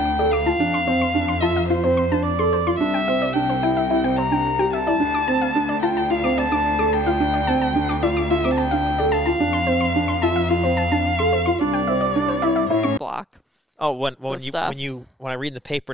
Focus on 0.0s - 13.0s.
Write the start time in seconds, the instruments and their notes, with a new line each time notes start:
Already playing: cello section D2, violin G5
0.19 felt piano A4, synth arpeggio sound D5
0.31 violin F5, synth arpeggio sound D6
0.46 felt piano F4, synth arpeggio sound A5
0.59 cello section F2, felt piano D4
0.74 synth arpeggio sound C6
0.87 felt piano C4, synth arpeggio sound C5
1.01 synth arpeggio sound C6
1.15 felt piano D4
1.28 synth arpeggio sound C6
1.41 felt piano F4, violin E5, synth arpeggio sound A5
1.56 synth arpeggio sound F5
1.68 felt piano F4, violin C5
1.84 felt piano C4, synth arpeggio sound C5
1.97 synth arpeggio sound C6
2.12 felt piano D4, synth arpeggio sound A5
2.23 violin D5
2.39 felt piano A4, synth arpeggio sound C6
2.53 synth arpeggio sound C5
2.67 felt piano F4, synth arpeggio sound C6
2.79 cello section C2, felt piano D4, violin E5
2.94 synth arpeggio sound G5
3.08 felt piano C4, synth arpeggio sound E5
3.22 synth arpeggio sound D5
3.33 felt piano D4, violin G5
3.49 synth arpeggio sound C5
3.63 felt piano E4, synth arpeggio sound G5
3.77 synth arpeggio sound E5
3.90 felt piano E4
4.04 felt piano C4, synth arpeggio sound G5
4.16 synth arpeggio sound C5, violin A#5
4.31 felt piano D4, synth arpeggio sound G5
4.59 felt piano G4, synth arpeggio sound G5
4.71 synth arpeggio sound E5, violin A5
4.86 felt piano E4, synth arpeggio sound D5
5.00 cello section D2, felt piano D4
5.14 synth arpeggio sound D6
5.28 felt piano C4, synth arpeggio sound A5
5.42 synth arpeggio sound F5
5.55 felt piano D4
5.69 synth arpeggio sound D5
5.82 felt piano F4, violin G5, synth arpeggio sound A5
5.97 synth arpeggio sound A5
6.10 felt piano F4, violin F5
6.24 felt piano C4, synth arpeggio sound D6
6.38 synth arpeggio sound D5, violin A5
6.51 felt piano D4, synth arpeggio sound D6
6.79 felt piano A4, synth arpeggio sound D6
6.93 violin G5, synth arpeggio sound A5
7.07 felt piano F4, synth arpeggio sound F5
7.20 felt piano D4
7.34 synth arpeggio sound D5
7.47 felt piano C4, synth arpeggio sound A5
7.62 synth arpeggio sound A5
7.75 felt piano D4
7.89 synth arpeggio sound D6
8.03 felt piano F4, synth arpeggio sound D5, violin F5
8.17 synth arpeggio sound D6
8.30 felt piano F4, violin E5
8.44 felt piano C4, synth arpeggio sound D6
8.51 violin A5
8.56 violin G5, synth arpeggio sound A5
8.71 felt piano D4, synth arpeggio sound F5
8.98 felt piano A4, synth arpeggio sound D5
9.12 violin F5, synth arpeggio sound A5
9.26 felt piano F4, synth arpeggio sound A5
9.40 cello section F2, felt piano D4
9.53 synth arpeggio sound C6
9.67 felt piano C4, synth arpeggio sound C5
9.81 synth arpeggio sound C6
9.96 felt piano D4
10.08 synth arpeggio sound C6
10.22 felt piano F4, violin E5, synth arpeggio sound A5
10.36 synth arpeggio sound F5
10.49 felt piano F4, violin F5
10.64 felt piano C4, synth arpeggio sound C5
10.77 synth arpeggio sound A5
10.92 felt piano D4, synth arpeggio sound A5
11.19 felt piano A4, synth arpeggio sound C6
11.33 synth arpeggio sound C5
11.46 felt piano F4, synth arpeggio sound C6
11.59 cello section C2, felt piano D4, violin D5
11.74 synth arpeggio sound G5
11.87 felt piano C4, synth arpeggio sound E5
12.01 synth arpeggio sound D5
12.16 felt piano D4
12.28 synth arpeggio sound C5
12.42 felt piano E4, synth arpeggio sound E5
12.56 synth arpeggio sound E5
12.69 cello section A2, felt piano E4, violin C#5
12.83 felt piano C#4, synth arpeggio sound C#6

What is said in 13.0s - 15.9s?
block. Oh, when when you stuff. when you when I read in the paper